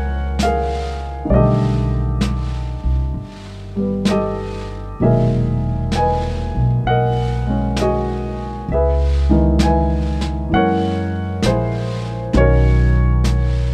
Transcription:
Already playing: upright bass C#2, grand piano F3 G#3 A#3 C#4 A#4 C#5 F5 F#5 G#5
0.39 grand piano F5, brush sweep, snare, hi-hat pedal
0.45 grand piano G#4 A#4
1.25 grand piano D#3 G3
1.29 upright bass B1, grand piano A3 D5, brush sweep
1.34 grand piano D3 G4 A4 D#5
2.21 brush sweep, snare, hi-hat pedal
2.84 upright bass C2
3.13 upright bass G1, brush sweep
3.76 grand piano G3 B3
4.05 grand piano D#5, brush sweep, snare, hi-hat pedal
4.11 grand piano G4 A4
4.99 upright bass E1, grand piano A#2 D#3 F#3 G#3 G#4 E5, brush sweep
5.04 grand piano A#4
5.92 grand piano G#5, brush sweep, snare, hi-hat pedal
5.97 grand piano B4 D#5
6.55 upright bass B1
6.84 upright bass B1, grand piano F#5, brush sweep
6.89 grand piano A#4 D#5
7.47 grand piano G#3 C#4
7.76 grand piano D#5, brush sweep, snare, hi-hat pedal
7.81 grand piano F#4 G#4
8.68 upright bass C#2, grand piano E5, brush sweep
8.74 grand piano G#4 B4
9.29 grand piano D#3 E3 G#3 B3
9.59 grand piano G#5, brush sweep, snare, hi-hat pedal
9.65 grand piano B4 E5
10.21 snare
10.49 upright bass F#2, grand piano E3 G#3 A#3, brush sweep
10.54 grand piano C#4 A#4 C#5 F#5
11.42 upright bass A#1, grand piano C5, brush sweep, snare, hi-hat pedal
11.47 grand piano E4 G#4
12.33 upright bass B1, grand piano D#3 F#3 C#4 C#5, brush sweep, snare
12.39 grand piano F#4 A#4
13.24 brush sweep, snare, hi-hat pedal

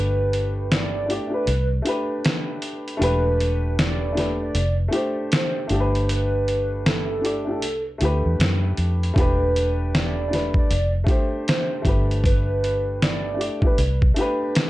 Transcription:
Already playing: fingered electric bass G1, upright piano A3 D4 G4 B4, soft synth lead B4
0.33 closed hi-hat
0.72 soft synth lead D5, snare, closed hi-hat
1.06 upright piano A3 D4, closed hi-hat
1.10 upright piano G4 D5
1.27 upright piano A3 D4
1.32 upright piano G4 B4, soft synth lead B4
1.47 fingered electric bass C2, closed hi-hat
1.82 upright piano A3 D4, closed hi-hat
1.86 upright piano G4 B4
2.25 snare, closed hi-hat
2.62 closed hi-hat
2.88 closed hi-hat
2.97 upright piano A3 D4
3.01 fingered electric bass E1, upright piano G4 B4, soft synth lead B4, closed hi-hat
3.40 closed hi-hat
3.79 soft synth lead D5, snare, closed hi-hat
4.12 upright piano A3 D4
4.17 upright piano G4 B4, snare, closed hi-hat
4.43 soft synth lead D5
4.55 fingered electric bass F1, closed hi-hat
4.88 upright piano A3 D4
4.92 upright piano G4 C5, closed hi-hat
5.32 soft synth lead C5, snare, closed hi-hat
5.67 fingered electric bass G1, upright piano A3 D4, closed hi-hat
5.72 upright piano G4 A4
5.80 upright piano B4
5.95 closed hi-hat
6.09 soft synth lead B4, closed hi-hat
6.48 closed hi-hat
6.86 soft synth lead A4, snare, closed hi-hat
7.19 upright piano A3 D4
7.24 upright piano G4 D5, closed hi-hat
7.44 upright piano A3 D4
7.49 upright piano G4 A4, soft synth lead A4
7.62 fingered electric bass C2, closed hi-hat
7.98 fingered electric bass D2, upright piano A3 D4, closed hi-hat
8.02 upright piano G4 B4
8.26 fingered electric bass E2
8.39 fingered electric bass F#2, snare, closed hi-hat
8.77 fingered electric bass F2, closed hi-hat
9.03 closed hi-hat
9.14 fingered electric bass E1, upright piano A3 D4, kick
9.18 upright piano G4 B4, soft synth lead B4, closed hi-hat
9.56 closed hi-hat
9.95 soft synth lead D5, snare, closed hi-hat
10.28 upright piano A3 D4
10.32 upright piano G4 B4, snare, closed hi-hat
10.54 kick
10.58 soft synth lead D5
10.70 fingered electric bass F1, closed hi-hat
11.04 upright piano A3 D4, kick
11.08 upright piano G4 C5, closed hi-hat
11.48 soft synth lead C5, snare, closed hi-hat
11.82 fingered electric bass G1, upright piano A3 D4, kick, closed hi-hat
11.87 upright piano G4 B4
12.11 closed hi-hat
12.24 soft synth lead B4, kick, closed hi-hat
12.64 closed hi-hat
13.02 soft synth lead D5, snare, closed hi-hat
13.34 upright piano A3 D4
13.39 upright piano G4 D5, closed hi-hat
13.60 upright piano A3 D4, kick
13.64 upright piano G4 B4, soft synth lead B4
13.78 fingered electric bass C2, closed hi-hat
14.02 kick
14.14 upright piano A3 D4, closed hi-hat
14.18 upright piano G4 B4
14.55 snare, closed hi-hat

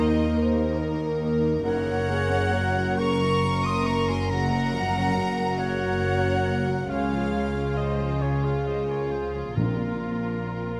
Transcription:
Already playing: double bass section D#2, cello section D#2, harp D#3 A#3 D#4 A#4 D#5, viola section A#3 D#4, french horn section A#4, violin section A#4 D#5, flute section C5, oboe D#5
0.16 harp A#4
0.37 french horn section C5, harp D#5
0.57 harp A#4
0.79 french horn section A#4, harp D#5
1.00 harp A#4
1.21 harp D#4, french horn section A#4
1.42 harp A#3
1.64 double bass section F#1, harp F#2, cello section F#2, viola section C#3 A#3, violin section A#4 F#5, french horn section A#4, flute section C#5, oboe F#5
1.86 harp C#3, viola section F#3
2.07 harp A#3, viola section A#3, french horn section G#4
2.31 viola section C#4, harp A#4
2.54 viola section A#3, french horn section F#4
2.77 viola section F#3, harp A#4
2.99 viola section C#3, french horn section A#4, flute section A#5, oboe C#6, violin section C#6
3.21 viola section F#3, harp A#4
3.44 viola section A#3
3.64 viola section C#4, harp A#4, flute section C6, violin section D#6, oboe D#6
3.86 harp C#3, viola section A#3, flute section A#5, violin section C#6, oboe C#6
4.08 viola section F#3, harp A#3, flute section G#5, oboe C6, violin section C6
4.30 harp F#2, viola section C#3, french horn section F#4, flute section F#5, violin section A#5, oboe A#5
4.51 harp C#3, viola section F#3
4.72 french horn section F3, harp A#3, viola section A#3
4.93 viola section C#4, harp A#4
5.17 viola section A#3, french horn section F#4
5.38 viola section F#3, harp A#4
5.58 viola section C#3, flute section C#5, oboe F#5, violin section F#5
5.81 viola section F#3
6.04 viola section A#3
6.24 viola section C#4, harp A#4
6.46 harp C#3, viola section A#3
6.69 viola section F#3, harp A#3
6.89 double bass section C#2, harp C#3, cello section C#3, viola section C#3 G#3, violin section F4 F5, french horn section G#4, flute section C#5, oboe F5
7.12 viola section F3, harp G#3
7.36 viola section G#3
7.56 viola section C#4, harp G#4
7.78 viola section G#3, flute section C5, oboe D#5, violin section D#5, harp F5
7.99 viola section F3, harp G#4
8.22 viola section C#3, flute section G#4, violin section C#5, oboe C#5, harp C#5
8.44 viola section F3, flute section C#5, oboe F5, violin section F5
8.66 viola section G#3, flute section C5, harp C#5, violin section D#5, oboe D#5
8.88 viola section C#4, harp G#4, flute section A#4, violin section C#5, oboe C#5
9.11 harp G#3, viola section G#3, flute section G#4, oboe C5, violin section C5
9.33 viola section F3, harp C#4, flute section F4, violin section G#4, oboe G#4
9.55 double bass section A#1, harp A#2, cello section A#2, timpani A#2, viola section F3 C4, flute section F4, oboe A#4, french horn section A#4, violin section A#4
9.79 harp F3, viola section A#3
10.02 harp C4, viola section C4
10.25 viola section D4, harp A#4
10.47 viola section C4, harp D5
10.69 viola section A#3, harp C5

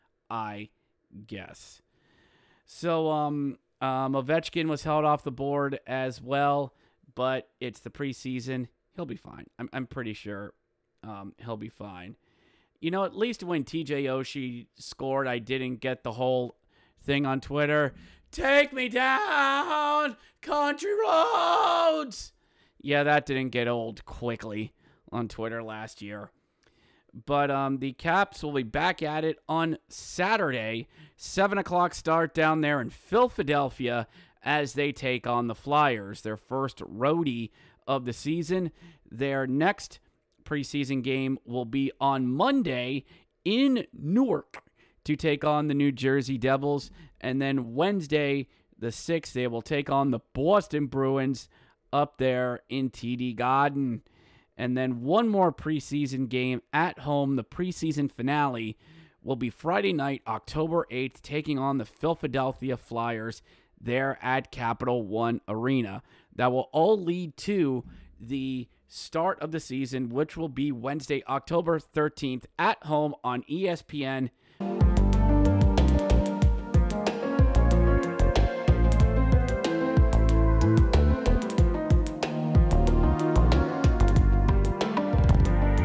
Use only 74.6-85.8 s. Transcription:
Already playing: analog synth pad G3 A#3 D4 F4 A4
74.81 felt piano F3, kick
74.86 analog synth pad A#4
74.97 acid bass G1, felt piano G3, closed hi-hat
75.13 felt piano A3, closed hi-hat
75.29 felt piano D4
75.45 acid bass G2, felt piano A#3, closed hi-hat
75.61 felt piano G3, kick, closed hi-hat
75.77 acid bass C2, felt piano F3, snare, closed hi-hat
75.88 closed hi-hat
75.94 felt piano D4
75.99 closed hi-hat
76.10 acid bass A#1, felt piano F3, analog synth pad A#3, snare, closed hi-hat
76.26 closed hi-hat
76.42 kick, closed hi-hat
76.74 felt piano F3, kick, closed hi-hat
76.90 felt piano G#3, closed hi-hat
76.95 analog synth pad C#5
77.01 analog synth pad F4
77.06 felt piano A#3, snare, closed hi-hat
77.23 felt piano C#4
77.29 analog synth pad C5
77.39 felt piano C4, kick
77.55 acid bass A#1, felt piano G#3, closed hi-hat
77.71 felt piano F3, closed hi-hat
77.87 acid bass G#1, felt piano C#4
78.03 felt piano F3, closed hi-hat
78.19 acid bass F1, closed hi-hat
78.36 acid bass G#1, snare, closed hi-hat
78.68 acid bass A#1, felt piano F3, kick, snare
78.84 acid bass A1, felt piano G#3
78.92 closed hi-hat
79.00 felt piano A3, analog synth pad A3, kick, closed hi-hat
79.16 felt piano C4
79.26 analog synth pad E4
79.32 felt piano B3, kick
79.48 felt piano G3, closed hi-hat
79.64 felt piano E3, snare, closed hi-hat
79.81 felt piano C4
79.97 felt piano E3, kick
80.13 acid bass A1, analog synth pad B4, closed hi-hat
80.29 closed hi-hat
80.61 acid bass A2, felt piano E3, closed hi-hat
80.77 felt piano G3, kick, closed hi-hat
80.93 acid bass D2, felt piano A3, snare, closed hi-hat
81.10 felt piano C4
81.26 acid bass E1, felt piano B3, snare, closed hi-hat
81.42 felt piano G3, closed hi-hat
81.50 closed hi-hat
81.58 analog synth pad D#3, felt piano F3, kick, closed hi-hat
81.74 analog synth pad A#3, felt piano D#4
81.87 felt piano F3, analog synth pad F4, kick, closed hi-hat
82.07 closed hi-hat
82.23 snare, closed hi-hat
82.55 felt piano F3, kick
82.71 acid bass D#1, felt piano F#3, analog synth pad F#4, closed hi-hat
82.87 felt piano A#3, closed hi-hat
83.03 acid bass C#2, felt piano D#4
83.19 felt piano D#4, closed hi-hat
83.35 acid bass A#1, felt piano F3, closed hi-hat
83.52 acid bass C#2, felt piano C#4, snare, closed hi-hat
83.68 felt piano C#4
83.84 felt piano D#4, kick, snare, closed hi-hat
84.00 acid bass G1, felt piano F4, closed hi-hat
84.08 closed hi-hat
84.16 analog synth pad G3, kick, closed hi-hat
84.48 felt piano G3, kick, percussion blips
84.65 felt piano G3, closed hi-hat
84.81 felt piano A3, snare, closed hi-hat
84.97 felt piano D4, percussion blips
85.03 analog synth pad D4
85.13 felt piano A#3, kick
85.18 analog synth pad A4 A#4, kick
85.24 kick
85.29 acid bass G1, felt piano G3, kick, closed hi-hat
85.34 kick
85.40 kick
85.45 felt piano F3, closed hi-hat
85.61 felt piano D4
85.78 acid bass G2, felt piano F3, closed hi-hat

